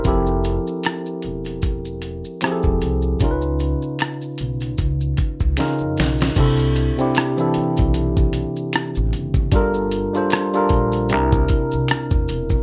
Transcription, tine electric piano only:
Already playing: A#4
0.04 F3 C4 E4 G4 A4
2.42 F3 C4 E4 G4 G#4
2.52 A4
3.21 C#3 C#4 D#4 F4 A#4
3.31 B4
5.57 C#3 C#4 D#4 F4 A#4
6.36 C3 C4 D4 E4 A4
6.97 C3 C4 D4 E4 G4
7.37 E3 C4 D4 E4 A4
9.52 G3 D4 F4 A4 A#4
10.13 G3 D4 F4 A4 C5
10.53 G3 D4 F4 A4 A#4
11.10 C3 C4 D4 E4 A#4

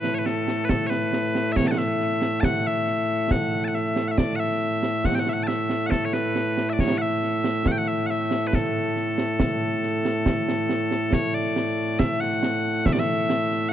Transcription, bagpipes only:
Already playing: A2 A3 B4
0.15 C#5
0.19 B4
0.26 A4
0.65 B4
0.69 A4
0.87 B4 C#5
1.52 E5
1.56 C#5
1.67 F#5 A5
1.78 E5
2.41 F#5 A5
2.67 E5
3.32 F#5
3.64 F#5 A5
3.75 E5
4.08 E5 F#5
4.18 D5
4.36 F#5
4.40 E5
5.05 F#5
5.15 G5
5.19 F#5
5.29 E5
5.33 F#5
5.43 A5
5.47 E5
5.87 F#5
5.91 A4
6.05 C#5
6.14 B4
6.70 D5 E5
6.80 C#5
6.98 F#5
7.02 E5
7.68 F#5 G5
7.78 F#5
7.88 E5
8.07 E5 F#5
8.47 B4
8.55 A4
11.13 C#5
11.34 D5
11.99 E5
12.21 F#5
12.86 E5
12.93 D5
12.99 E5
13.69 F#5

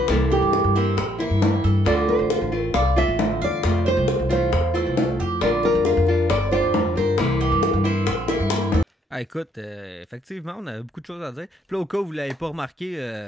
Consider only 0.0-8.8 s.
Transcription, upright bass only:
0.09 C2
0.42 G2
0.64 G2
0.97 A#1
1.30 G2
1.64 G2
1.85 D2
2.19 A1
2.41 A1
2.74 C2
3.08 A1
3.41 E2
3.64 F2
3.97 C2
4.19 C2
4.53 E2
4.87 C2
5.19 F2
5.41 A#1
5.75 F2
5.97 F2
6.30 G1
6.63 F2
6.96 G2
7.18 C2
7.52 G2
7.73 G2
8.07 A#1
8.40 G2
8.74 E2

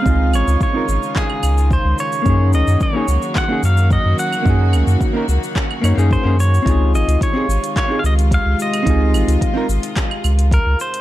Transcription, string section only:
Already playing: C#3 D#3 G#3 D#4 F4
2.26 F#3 A#3 F#4
6.66 C3 G#3 F4

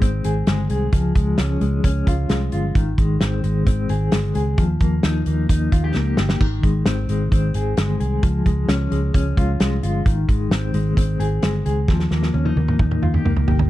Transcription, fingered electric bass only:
0.02 G#1
0.25 G#1
0.47 G1
0.70 C2
0.93 C#2
1.16 C#2
1.39 C#2
1.61 C#2
1.84 C#2
2.07 C#2
2.30 C2
2.53 G1
2.75 G#1
2.98 G#1
3.21 G#1
3.44 G#1
3.67 G#1
3.90 G#1
4.13 G1
4.35 C#2
4.58 D#2
4.81 D#2
5.04 D#2
5.26 D#2
5.49 D#2
5.72 D#2
5.95 C#2
6.18 G1
6.41 G#1
6.64 G#1
6.86 G#1
7.09 G#1
7.32 G#1
7.55 G#1
7.77 G1
8.00 C2
8.23 C#2
8.46 C#2
8.68 C#2
8.92 C#2
9.14 C#2
9.37 C#2
9.60 C2
9.83 G1
10.06 G#1
10.29 G#1
10.51 G#1
10.74 G#1
10.97 G#1
11.20 G#1
11.43 G1
11.66 C#2
11.88 D#2
12.11 D#2
12.34 D#2
12.56 D#2
12.79 D#2
13.02 D#2
13.25 C#2
13.48 G1

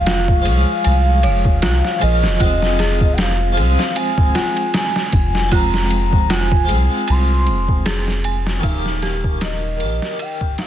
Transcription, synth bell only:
Already playing: F4
0.07 F4
0.84 G#5
1.23 C#5
1.62 F4
2.01 G#5
2.40 F4
2.80 G#4
3.96 G#5
4.35 F4
5.52 F4
6.30 F4
7.08 G#5
7.86 G#4
8.25 G#5
8.64 D#4
9.03 G4
10.19 D#5
10.58 D#4

